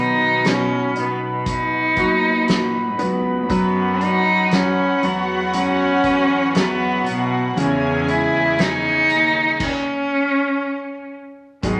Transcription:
Already playing: cello section B2, steel-string acoustic guitar B2 D#3 F#3 B3 D#4 B4, grand piano B3 F#4 B4, cello D#4, brass ensemble F#4 B4 D#5 B5
0.19 cello section B2
0.43 steel-string acoustic guitar F#3 B3 D#4 B4, grand piano F#4, snare, closed hi-hat
0.48 cello C#4
0.96 cello section B2, cello B3, grand piano D#4, closed hi-hat
1.46 cello D#4, kick, closed hi-hat
1.96 cello section A#2, steel-string acoustic guitar F#3 D#4 B4, grand piano F#4, kick, closed hi-hat
2.47 steel-string acoustic guitar F#3 D#4 B4, snare, closed hi-hat
2.98 cello section C#2, steel-string acoustic guitar F#3 B3 D#4 B4, grand piano B3, closed hi-hat
3.49 cello section F#2, steel-string acoustic guitar F#3 C#4 B4, grand piano F#3, cello B3, violin section F#4 F#5, brass ensemble C#5 F#5, kick, closed hi-hat
4.01 grand piano F#3, cello D#4, closed hi-hat
4.26 cello section F#2
4.50 steel-string acoustic guitar F#3 C#4 E4 B4, grand piano F#3, cello C#4, snare, closed hi-hat
5.03 cello section E2, grand piano F#3, cello B3, closed hi-hat
5.53 grand piano F#3, cello C#4, closed hi-hat
6.03 cello section E2, steel-string acoustic guitar E4 B4, kick, closed hi-hat
6.54 steel-string acoustic guitar F#3 C#4 E4 B4, grand piano F#3, cello B3, snare, closed hi-hat
7.05 cello section B2, steel-string acoustic guitar C#4 E4 B4, closed hi-hat
7.56 cello section E2, grand piano C#3, steel-string acoustic guitar E3 G#3 C#4 E4 G#4, brass ensemble C#4 G#4 G#5, cello C#4, violin section G#4 G#5, closed hi-hat
8.07 grand piano G#3, cello E4, closed hi-hat
8.34 cello section E2
8.57 steel-string acoustic guitar G#3 C#4 G#4, cello D#4, snare, closed hi-hat
9.10 cello section D#2, closed hi-hat
9.60 cello C#4, kick, crash
11.62 steel-string acoustic guitar G#2 D#3 F#3 B3 D#4 G#4, cello section G#2, cello B2, grand piano G#3, brass ensemble F#4 B4 D#5 G#5, kick, closed hi-hat

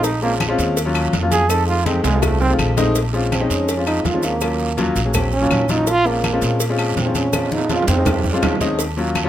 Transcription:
Already playing: upright bass A#1
0.04 trombone D#4, cowbell, high conga, low agogo, long guiro, maracas
0.21 grand piano G#3 C4 C#4 F4, trombone A#3, high conga, low agogo, maracas
0.40 cowbell, high conga, low timbale, low agogo, short guiro, claves, maracas
0.48 grand piano G#3 C4 C#4 F4
0.58 upright bass D#2, cowbell, high conga, short guiro, maracas
0.76 cowbell, high conga, low agogo, long guiro, maracas
0.85 grand piano F#3 A#3 C#4 F4
0.95 cowbell, low agogo, claves, maracas
1.13 upright bass F2, cowbell, high conga, low timbale, short guiro, maracas
1.21 grand piano F#3 A#3 C#4 F4
1.31 trombone G#4, cowbell, high conga, low agogo, short guiro, maracas
1.49 grand piano G#3 A3 C4 D#4, trombone A4, cowbell, high conga, low agogo, long guiro, claves, maracas
1.67 trombone F4, high conga, maracas
1.86 grand piano G#3 A3 C4 D#4, trombone C4, cowbell, high conga, low timbale, low agogo, short guiro, maracas
2.04 upright bass C2, trombone G#3, cowbell, high conga, high timbale, short guiro, maracas
2.13 grand piano G#3 A3 C4 F4
2.22 trombone A3, cowbell, high bongo, high conga, low conga, low timbale, low agogo, long guiro, claves, maracas
2.40 trombone C4, high conga, low timbale, maracas
2.50 grand piano G#3 A3 C4 F4
2.59 upright bass A#1, cowbell, high conga, low agogo, short guiro, claves, maracas
2.77 grand piano G#3 A3 C4 D#4, cowbell, low bongo, high conga, low timbale, short guiro, maracas
2.95 cowbell, high conga, low agogo, long guiro, maracas
3.13 grand piano G#3 C4 C#4 F4, high conga, low agogo, maracas
3.32 trombone C4, cowbell, high conga, low timbale, low agogo, short guiro, claves, maracas
3.40 grand piano G#3 C4 C#4 D#4
3.50 upright bass F2, trombone C#4, cowbell, short guiro, maracas
3.68 cowbell, high conga, low agogo, long guiro, maracas
3.77 grand piano G#3 C4 C#4 F4
3.87 trombone D#4, cowbell, high conga, low agogo, claves, maracas
4.04 upright bass D#2, trombone F4, cowbell, high conga, low timbale, short guiro, maracas
4.14 grand piano G#3 C4 C#4 F4
4.23 trombone A#3, cowbell, low agogo, short guiro, maracas
4.41 grand piano F#3 A#3 C#4 F4, cowbell, high conga, low agogo, long guiro, claves, maracas
4.59 high conga, maracas
4.77 grand piano F#3 A#3 C#4 F4, cowbell, high conga, low timbale, low agogo, short guiro, maracas
4.96 upright bass A#1, cowbell, high conga, short guiro, maracas
5.05 grand piano F#3 A#3 C#4 G#4
5.14 trombone C4, cowbell, high conga, low conga, low agogo, long guiro, claves, maracas
5.32 trombone C#4, high conga, maracas
5.41 grand piano F#3 A#3 C#4 F4
5.50 upright bass A#1, cowbell, high conga, low timbale, low agogo, short guiro, claves, maracas
5.68 grand piano F#3 A#3 C#4 F4, trombone D#4, cowbell, high conga, short guiro, maracas
5.87 trombone F4, cowbell, high conga, low agogo, long guiro, maracas
6.05 grand piano G#3 C4 C#4 F4, trombone A#3, high conga, low agogo, maracas
6.24 cowbell, high conga, low timbale, low agogo, short guiro, claves, maracas
6.33 grand piano G#3 C4 C#4 F4
6.42 upright bass A#2, cowbell, short guiro, maracas
6.60 cowbell, high conga, low agogo, long guiro, maracas
6.69 grand piano G#3 C4 C#4 F4
6.78 cowbell, high conga, low agogo, claves, maracas
6.96 upright bass A#2, trombone C4, cowbell, high conga, low timbale, short guiro, maracas
7.05 grand piano G#3 C4 C#4 F4
7.15 trombone C#4, cowbell, high conga, low agogo, short guiro, maracas
7.33 grand piano G#3 C4 C#4 F4, cowbell, high conga, high timbale, low agogo, long guiro, claves, maracas
7.45 high timbale
7.51 trombone D#4, high conga, maracas
7.58 high timbale
7.69 grand piano G#3 C4 C#4 F4, trombone F4, cowbell, high conga, high timbale, low agogo, short guiro, maracas
7.82 low timbale
7.87 upright bass F2, trombone C4, cowbell, low conga, short guiro, maracas
7.94 grand piano G#3 C4 C#4 D#4, high timbale
8.05 cowbell, low conga, low timbale, low agogo, long guiro, claves, maracas
8.19 low timbale
8.24 low conga, maracas
8.31 grand piano G#3 C4 C#4 F4, low timbale
8.42 upright bass D#2, cowbell, low conga, low timbale, low agogo, short guiro, claves, maracas
8.55 low timbale
8.60 grand piano G#3 C4 C#4 D#4, cowbell, low conga, short guiro, maracas
8.67 low timbale
8.79 cowbell, high conga, low agogo, long guiro, maracas
8.97 grand piano F#3 A#3 C#4 F4, high conga, low agogo, maracas
9.15 cowbell, high conga, low timbale, low agogo, short guiro, claves, maracas
9.24 grand piano F#3 A#3 C#4 F4

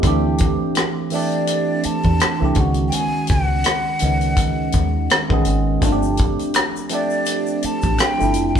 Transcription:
0.02 fingered electric bass D2, tine electric piano E3 A3 C4 D4, kick, closed hi-hat
0.07 tine electric piano G4
0.38 kick, closed hi-hat
0.75 cross-stick, closed hi-hat
1.10 tine electric piano E3 A3 C4, flute D5, open hi-hat
1.14 tine electric piano D4 G4
1.32 closed hi-hat
1.47 closed hi-hat
1.83 flute A5, muted fingered electric bass stroke, closed hi-hat
2.03 fingered electric bass E2, kick, closed hi-hat
2.20 cross-stick, closed hi-hat
2.39 fingered electric bass C2, tine electric piano E3 A3 C4
2.44 tine electric piano D4 G4
2.55 fingered electric bass C#2, tine electric piano D#3 G#3 B3, kick, closed hi-hat
2.59 tine electric piano C#4 F#4
2.74 closed hi-hat
2.88 flute G5, closed hi-hat
2.94 flute G#5
3.27 fingered electric bass C#2, flute F#5, kick, closed hi-hat
3.64 cross-stick, closed hi-hat
3.99 fingered electric bass C#2, tine electric piano D#3 G#3 B3, closed hi-hat
4.04 tine electric piano C#4 D#4
4.21 closed hi-hat
4.37 kick, closed hi-hat
4.72 fingered electric bass D#2, kick, closed hi-hat
5.10 cross-stick, closed hi-hat
5.29 fingered electric bass B1, tine electric piano D#3 G#3 B3 C#4, kick
5.34 tine electric piano G#4
5.45 fingered electric bass G#1, closed hi-hat
5.81 fingered electric bass G1, tine electric piano F3 A3 C4 D4, kick, closed hi-hat, shaker
5.86 tine electric piano F4
5.92 tine electric piano G4
6.03 shaker
6.17 kick, closed hi-hat
6.39 closed hi-hat, shaker
6.54 finger snap, cross-stick, closed hi-hat, shaker
6.76 shaker
6.89 tine electric piano F3 A3 C4 D4, closed hi-hat, shaker
6.93 tine electric piano G4, flute D5
7.10 shaker
7.25 closed hi-hat, shaker
7.46 shaker
7.62 flute A5, muted fingered electric bass stroke, closed hi-hat
7.82 fingered electric bass A1, kick, closed hi-hat, shaker
7.98 flute G5, finger snap, cross-stick, closed hi-hat, shaker
8.18 fingered electric bass G1, tine electric piano F3 A3 C4 D4, shaker
8.23 tine electric piano E4
8.34 fingered electric bass F1, closed hi-hat, shaker
8.49 flute G5
8.55 kick

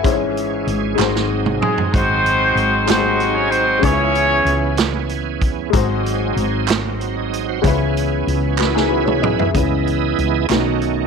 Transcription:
Already playing: grand piano B4 E5, tonewheel organ C#5
0.03 fretless electric bass G#1, grand piano G#2 G#3 C#4 E4 C5, tonewheel organ E3 G#3 C#4 G#4, kick, closed hi-hat
0.12 grand piano C#5
0.37 closed hi-hat
0.67 fretless electric bass G#1, closed hi-hat
0.95 fretless electric bass G#1, grand piano G#2 G#3 D#4 F#4, clap
1.00 tonewheel organ F#3 C4 D#4 G#4, grand piano C5, snare
1.15 snare
1.46 mid tom
1.62 horn section G#3 G#4, mid tom
1.78 floor tom
1.93 fretless electric bass G#1, horn section C4 D#4 F#4 C5, kick, closed hi-hat
2.26 closed hi-hat
2.55 fretless electric bass G#1, closed hi-hat
2.86 grand piano G#2 G#3 D#4 F#4 G4, horn section C4 C5, snare, clap, closed hi-hat
2.91 horn section D#4 F#4
2.96 grand piano G#4
3.20 closed hi-hat
3.34 horn section C#4 C#5
3.51 horn section C4 C5, closed hi-hat
3.79 grand piano C#3 G#3 C#4, horn section C#4 C#5, closed hi-hat
3.83 fretless electric bass C#2, tonewheel organ E3 B3 C#4 G#4, grand piano D#4 B4, horn section E4 G#4, kick
3.90 grand piano E4
4.15 closed hi-hat
4.45 fretless electric bass C#2, closed hi-hat
4.77 snare, clap, closed hi-hat
5.09 closed hi-hat
5.42 kick, closed hi-hat
5.70 fretless electric bass G#1, grand piano G#2 G#3 D#4 F#4, tonewheel organ F#3 C4 D#4 G#4, kick, closed hi-hat
5.76 grand piano C5
6.06 closed hi-hat
6.36 fretless electric bass G#1, closed hi-hat
6.68 snare, clap, closed hi-hat
7.00 tonewheel organ F#4 C5, closed hi-hat
7.17 tonewheel organ G#4 D#5
7.33 closed hi-hat
7.49 tonewheel organ F#4 C5
7.62 fretless electric bass C#2, grand piano C#3 G#3 C#4, tonewheel organ E3 B3 C#4 G4, kick, closed hi-hat
7.66 grand piano E4 B4, tonewheel organ G#4
7.97 closed hi-hat
8.27 fretless electric bass C#2, closed hi-hat
8.58 tonewheel organ E4 G#4 B4, grand piano F#4 B4, snare, clap
8.75 grand piano D#4 G#4, snare
8.89 grand piano F#4 B4
9.05 grand piano G#4 C#5, mid tom
9.22 grand piano G#4 D#5, mid tom
9.39 grand piano B4 E5, floor tom
9.54 fretless electric bass C#2, grand piano C#3 G#3 C#4 E4 B4, tonewheel organ E3 B3 E4 G#4 D#5, kick, closed hi-hat
9.87 closed hi-hat
10.18 fretless electric bass C#2, closed hi-hat
10.49 fretless electric bass B1, grand piano B2 A3 D#4 F#4 B4, tonewheel organ D#3 A3 C#4 D#4 F#4, snare, clap, closed hi-hat
10.82 closed hi-hat

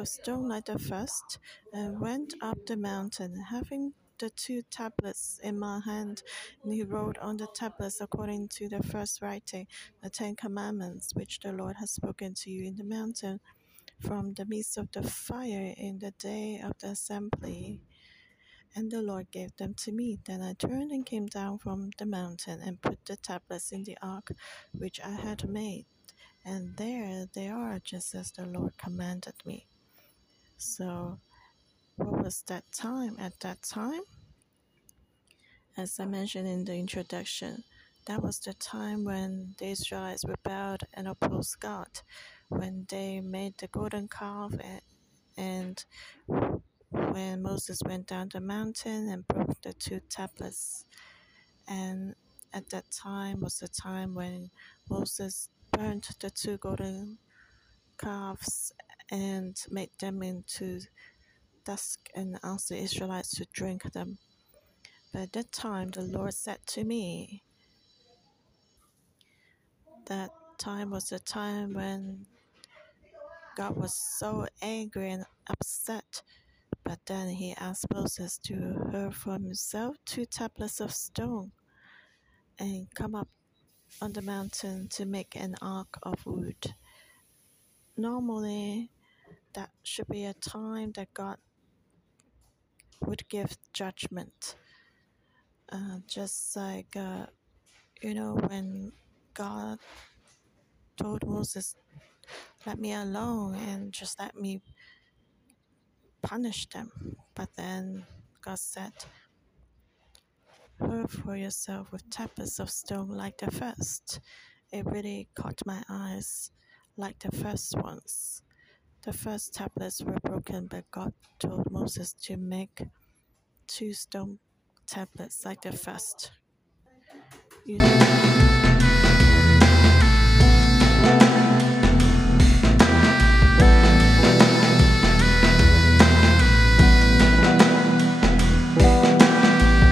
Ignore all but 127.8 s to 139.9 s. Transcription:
Already playing: tine electric piano A3 B3, muted trumpet A4
127.80 tine electric piano C3 A3, snare
127.86 tine electric piano B2
128.00 snare, ride
128.24 snare
128.40 kick, ride
128.63 detuned saw bass E1, snare
128.80 muted trumpet B4, ride
129.04 snare
129.20 detuned saw bass E2, kick, ride
129.43 detuned saw bass E2
129.60 muted trumpet C5, snare, ride
129.84 snare
130.00 detuned saw bass A1, muted trumpet A4, ride
130.39 tine electric piano C3 A3 B3, kick, ride
130.63 ride
130.80 detuned saw bass A1, snare, ride
130.99 tine electric piano C3 A3
131.04 tine electric piano B3, snare
131.20 snare, ride
131.60 ride
131.83 detuned saw bass E1, snare
132.00 ride
132.23 detuned saw bass E1
132.40 kick, open hi-hat
132.63 detuned saw bass A1, snare
132.79 detuned saw bass E2, muted trumpet G4, snare, ride
133.03 snare
133.20 detuned saw bass A1, ride
133.42 kick
133.58 tine electric piano E3 G3 B3, muted trumpet A4, kick, ride
133.83 snare
134.00 detuned saw bass A1, ride
134.18 tine electric piano E3
134.22 tine electric piano B2 G3, snare
134.40 snare, ride
134.63 snare
134.79 kick, ride
135.03 detuned saw bass E1, snare
135.19 muted trumpet B4, ride
135.43 snare
135.59 detuned saw bass E2, kick, ride
135.83 detuned saw bass E2
135.99 muted trumpet C5, snare, ride
136.23 snare
136.39 detuned saw bass A1, muted trumpet B4, ride
136.78 tine electric piano E3 G3 B3, kick, ride
137.01 ride
137.19 detuned saw bass A1, snare, ride
137.39 tine electric piano E3 G3
137.43 tine electric piano B3, snare
137.59 snare, ride
137.99 ride
138.23 detuned saw bass E1, snare
138.39 ride
138.76 tine electric piano E3 G3, kick, open hi-hat
138.84 tine electric piano B3
139.03 snare
139.20 muted trumpet G4, snare, ride
139.43 snare
139.60 detuned saw bass A1, ride
139.82 kick

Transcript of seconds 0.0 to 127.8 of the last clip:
of stone like the first, and went up the mountain, having the two tablets in my hand, and he wrote on the tablets according to the first writing, the Ten Commandments, which the Lord has spoken to you in the mountain from the midst of the fire in the day of the assembly. And the Lord gave them to me. Then I turned and came down from the mountain and put the tablets in the ark which I had made. And there they are, just as the Lord commanded me. So what was that time? At that time, as I mentioned in the introduction, that was the time when the Israelites rebelled and opposed God, when they made the golden calf and, and when Moses went down the mountain and broke the two tablets. And at that time was the time when Moses burned the two golden calves and made them into dusk and asked the Israelites to drink them. But at that time, the Lord said to me, that time was the time when God was so angry and upset. But then he asked Moses to hurl for himself two tablets of stone and come up on the mountain to make an ark of wood. Normally, that should be a time that God would give judgment. Uh, just like, uh, you know, when God told Moses, let me alone and just let me punish them. But then God said, Hurl for yourself with tablets of stone like the first. It really caught my eyes like the first ones. The first tablets were broken, but God told Moses to make two stone tablets like the first. You